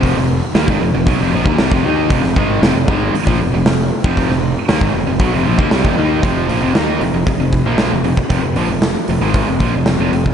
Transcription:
<<
  \new Staff \with { instrumentName = "Distorted electric guitar" } { \clef bass \time 4/4 \key f \minor \tempo 4 = 116 <f, c f>16 <f, c>8 r16 <ees bes>16 <aes, ees>16 <f, c>16 <f, c>16 <b, ges>16 <f, c>16 <bes, f>16 <ees bes>16 <c g>16 <f, c>16 <ees bes ees'>8 | <f, c>16 <f, c>16 <aes, ees aes>8 <f, c>16 <f, c>16 <aes, ees aes>8 r16 <bes, f>16 <f, c>16 <f, c>16 <f, c>8 r16 <f, c f>16~ | <f, c f>16 <f, c>8 r16 <ees bes>16 <aes, ees>16 <f, c>16 <f, c>16 <b, ges>16 <f, c>16 <bes, f>16 <ees bes>16 <c g>16 <f, c>16 <ees bes ees'>8 | <f, c f>8 <bes, f>16 <f, c>16 <ees bes ees'>8 <f, c>16 <f, c>16 <f, c>16 <f, c>8 <bes, f bes>8 <f, c>16 <f, c>16 r16 |
<f, c>16 <f, c>16 <bes, f>16 <f, c>8 r16 <f, c>16 <aes, ees aes>8 <f, c>16 <bes, f>16 <f, c>16 <f, c>16 <f, c>16 <f, c>8 | }
  \new Staff \with { instrumentName = "Overdriven electric guitar" } { \clef bass \time 4/4 \key f \minor <f, c f>16 <f, c>8 r16 <ees bes>16 <aes, ees>16 <f, c>16 <f, c>16 <b, ges>16 <f, c>16 <bes, f>16 <ees bes>16 <c g>16 <f, c>16 <ees bes ees'>8 | <f, c>16 <f, c>16 <aes, ees aes>8 <f, c>16 <f, c>16 <aes, ees aes>8 r16 <bes, f>16 <f, c>16 <f, c>16 <f, c>8 r16 <f, c f>16~ | <f, c f>16 <f, c>8 r16 <ees bes>16 <aes, ees>16 <f, c>16 <f, c>16 <b, ges>16 <f, c>16 <bes, f>16 <ees bes>16 <c g>16 <f, c>16 <ees bes ees'>8 | <f, c f>8 <bes, f>16 <f, c>16 <ees bes ees'>8 <f, c>16 <f, c>16 <f, c>16 <f, c>8 <bes, f bes>8 <f, c>16 <f, c>16 r16 |
<f, c>16 <f, c>16 <bes, f>16 <f, c>8 r16 <f, c>16 <aes, ees aes>8 <f, c>16 <bes, f>16 <f, c>16 <f, c>16 <f, c>16 <f, c>8 | }
  \new Staff \with { instrumentName = "Fingered electric bass" } { \clef bass \time 4/4 \key f \minor f,,16 f,,8 r16 ees,16 aes,,16 f,,16 f,,16 b,,16 f,,16 bes,,16 ees,16 c,16 f,,16 ees,8 | f,,16 f,,16 aes,,8 f,,16 f,,16 aes,,8 r16 bes,,16 f,,16 f,,16 f,,8 r16 f,,16~ | f,,16 f,,8 r16 ees,16 aes,,16 f,,16 f,,16 b,,16 f,,16 bes,,16 ees,16 c,16 f,,16 ees,8 | f,,8 bes,,16 f,,16 ees,8 f,,16 f,,16 r16 f,,8 bes,,8 f,,16 f,,16 r16 |
f,,16 f,,16 bes,,16 f,,8 r16 f,,16 aes,,8 f,,16 bes,,16 f,,16 f,,16 f,,16 f,,8 | }
  \new DrumStaff \with { instrumentName = "Drums" } \drummode { \time 4/4 <hho bd>16 sn8. <hho sn>16 bd8. <hho bd>8. bd16 <hho sn>16 bd8. | <hho bd>16 sn16 bd8 <hho sn>8 bd8 hho16 bd8. <hho sn>8. bd16 | <hho bd>16 sn8. <hho sn>16 bd8. <hho bd>8. bd16 <hho sn>16 bd8. | <hho bd>8 hho8 <hho sn>8 hho8 <hho bd>8 <hho bd>8 <hho sn>8 hho16 bd16 |
<hho bd>8 hho8 <hho sn>8 hho8 <hho bd>8 <hho bd>8 <hho sn>8 hho16 bd16 | }
>>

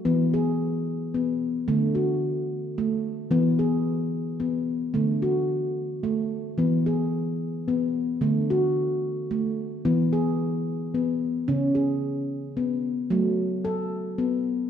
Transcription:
\new Staff \with { instrumentName = "Handpan" } { \time 3/4 \key e \mixolydian \tempo 4 = 110 << { b8 gis'4 r8 b4 | a8 fis'4 r8 a4 | b8 gis'4 r8 b4 | a8 fis'4 r8 a4 |
b8 gis'4 r8 b4 | a8 fis'4 r8 a4 | b8 gis'4 r8 b4 | cis'8 gis'4 r8 b4 |
a4 a'4 b4 | } \\ { e2. | d2. | e2. | d2. |
e2. | d2. | e2. | cis2. |
fis2. | } >> }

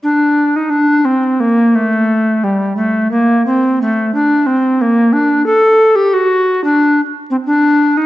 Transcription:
\new Staff \with { instrumentName = "Recorder" } { \time 4/4 \key d \phrygian \tempo 4 = 89 d'8. ees'16 d'8 c'8 bes8 a4 g8 | a8 bes8 c'8 a8 d'8 c'8 bes8 d'8 | a'8. g'16 fis'8. d'4 c'16 d'8. ees'16 | }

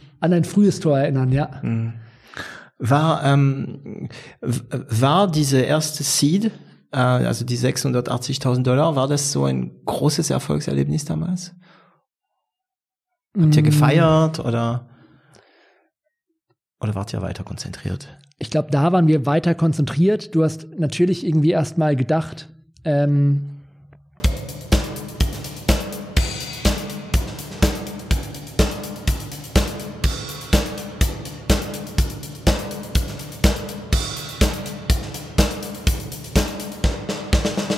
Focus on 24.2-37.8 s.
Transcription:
\new DrumStaff \with { instrumentName = "Drums" } \drummode { \time 4/4 \tempo 4 = 124 <hh bd>16 hh16 hh16 hh16 <hh bd sn>16 hh16 hh16 hh16 <hh bd>16 <hh sn>16 hh16 hh16 <hh bd sn>16 hh16 hh8 | <cymc bd>8 hh16 hh16 <hh bd sn>16 hh16 hh8 <hh bd>16 sn16 hh16 sn16 <hh bd sn>16 hh16 hh16 hh16 | <hh bd>16 hh16 hh16 hh16 <hh bd sn>16 hh16 hh16 hh16 <hh bd>16 hh16 hh16 hh16 <hh bd sn>16 hh16 hh8 | <cymc bd>8 hh16 hh16 <hh bd sn>16 hh16 hh8 <hh bd>8 hh8 <hh bd sn>16 hh16 hh16 hh16 |
<hh bd>16 hh16 hh16 hh16 <hh bd sn>16 hh16 hh16 hh16 <hh bd>16 <hh sn>16 hh16 hh16 <hh bd sn>16 hh16 hh8 | <cymc bd>8 hh16 hh16 <hh bd sn>16 hh16 hh8 <hh bd>16 sn16 hh8 <hh bd sn>16 hh16 hh16 hh16 | <hh bd>16 hh16 hh16 hh16 <hh bd sn>16 hh16 hh16 hh16 <bd sn>8 sn8 <bd sn>16 sn16 sn16 sn16 | }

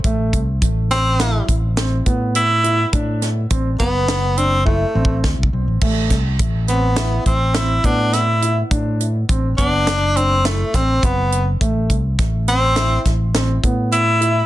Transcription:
<<
  \new Staff \with { instrumentName = "Grand piano" } { \time 5/4 \key a \dorian \tempo 4 = 104 a4 r8 c'8 e'4 c'8 b4 e'8 | d'4 c'8 b4 d'8 e'8 c'4 r8 | a4 r8 c'8 e'4 c'8 b4 e'8 | d'4 c'8 b4 d'8 e'8 c'4 r8 |
a4 r8 c'8 e'4 c'8 b4 e'8 | }
  \new Staff \with { instrumentName = "Tenor saxophone" } { \time 5/4 \key a \dorian r4. c'4 r4. e'4 | r4. b4 c'8 a4 r4 | r4. b4 c'8 e'8 d'8 e'8. r16 | r4. d'4 c'8 a8 c'8 b8. r16 |
r4. c'4 r4. e'4 | }
  \new Staff \with { instrumentName = "Fretless electric bass" } { \clef bass \time 5/4 \key a \dorian a,,8 c,8 a,,4. a,,4 a,4. | a,4 a,,8 fis,,2 a,,8 d,16 c,16 b,,16 a,,16 | a,,8 c,8 r4. a,,4 a,4. | a,4 a,,8 fis,,2 a,,8 fis,,4 |
a,,8 c,8 a,,4. a,,4 a,4. | }
  \new DrumStaff \with { instrumentName = "Drums" } \drummode { \time 5/4 <hh bd>8 <hh bd>8 <hh bd>8 <hh sn>8 <hh sn>8 <hh bd>8 <hh sn>8 <hh bd>8 hh8 hh8 | <hh bd>8 <hh sn>8 <hh bd>8 <hh bd>8 <hh sn>8 hh8 \tuplet 3/2 { bd8 r8 bd8 <bd sn>8 bd8 r8 } | <cymc bd>8 <hh bd sn>8 <hh bd>8 hh8 <hh sn>8 <hh bd>8 <hh sn>8 <hh bd>8 <hh sn>8 hh8 | <hh bd>8 hh8 <hh bd>8 <hh bd>8 <hh sn>8 hh8 <hh sn>8 <hh bd sn>8 <hh bd>8 hh8 |
<hh bd>8 <hh bd>8 <hh bd sn>8 hh8 <hh sn>8 <hh bd sn>8 <hh sn>8 <hh bd>8 hh8 hh8 | }
>>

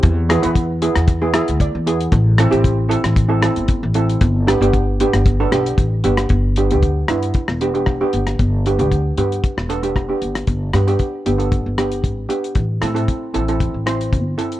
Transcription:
<<
  \new Staff \with { instrumentName = "Steel pan" } { \time 4/4 \key g \mixolydian \tempo 4 = 115 << { r2 r8 e''8 d''4 | r1 | r1 | r1 |
r1 | r1 | r1 | } \\ { r8 <b e' gis'>16 <b e' b'>8 r16 <b e' gis'>8 r16 <b e' gis'>16 <b e' gis'>8 r8 <b e' gis'>8 | r8 <c' e' a'>16 <c' e' g'>8 r16 <c' e' a'>8 r16 <c' e' a'>16 <c' e' a'>8 r8 <c' e' a'>8 | r8 <b d' g'>16 <b d' g'>8 r16 <b d' g'>8 r16 <b d' a'>16 <b d' g'>8 r8 <b d' g'>8 | r8 <b d' g'>16 <b d' g'>8 r16 <b d' e'>8 r8 <b d' g'>16 <b d' g'>16 r16 <b d' g'>8. |
r8 <b d' g'>16 <b d' g'>8 r16 <b d' g'>8 r8 <b d' a'>16 <b d' g'>16 r16 <b d' g'>8. | r8 <b d' g'>16 <b d' g'>8 r16 <b d' g'>16 <b d' a'>8 r16 <b d' g'>8 r8 <b d' g'>8 | r8 <c' e' a'>16 <c' e' a'>8 r16 <c' e' a'>16 <c' e' a'>8 r16 <c' e' c''>8 r8 <c' e' a'>8 | } >> }
  \new Staff \with { instrumentName = "Upright bass" } { \clef bass \time 4/4 \key g \mixolydian e,8. e,4 e,4 d,8 e,8. | a,,8. a,,4 a,,4 g,,8 a,,8. | g,,8. g,,4 g,,8. b,,8 a,,8 g,,8 | g,,8. d,8. g,8 r16 e,,4~ e,,16 g,,8 |
g,,8. d,8. g,8 r16 e,,4~ e,,16 g,,8 | g,,8 g,8 r8 g,,8. g,,8. aes,,8 r8 | a,,8 a,8 r8 a,,8. a,,8. g,,8 r8 | }
  \new DrumStaff \with { instrumentName = "Drums" } \drummode { \time 4/4 <hh bd>8 <hh ss>16 hh16 <hh bd>8 hh16 <hh ss>16 <hh bd>8 <hh ss>16 hh16 <hh bd>8 hh16 hh16 | <hh bd>8 <hh ss>16 hh16 <hh bd>8 hh16 <hh ss>16 <hh bd>8 <hh ss>16 hh16 <hh bd>8 hh16 hh16 | <hh bd>8 <hh ss>16 hh16 <hh bd>8 hh16 <hh ss>16 <hh bd>8 <hh ss>16 hh16 <hh bd>8 hh16 <hh ss>16 | <hh bd>8 hh16 hh16 <hh bd>8 <hh ss>16 hh16 <hh bd>16 ss16 hh16 hh16 <hh bd ss>8 hh16 <hh ss>16 |
<hh bd>8 hh16 hh16 <hh bd>8 hh16 hh16 <hh bd>16 ss16 hh16 hh16 <hh bd ss>8 hh16 <hh ss>16 | <hh bd>8 <hh ss>16 hh16 <hh bd>8 hh16 hh16 <hh bd>8 <hh ss>16 hh16 <hh bd>8 hh16 hh16 | <hh bd>8 <hh ss>16 hh16 <hh bd>8 hh16 hh16 <hh bd>8 <hh ss>16 hh16 <hh bd>8 hh16 hh16 | }
>>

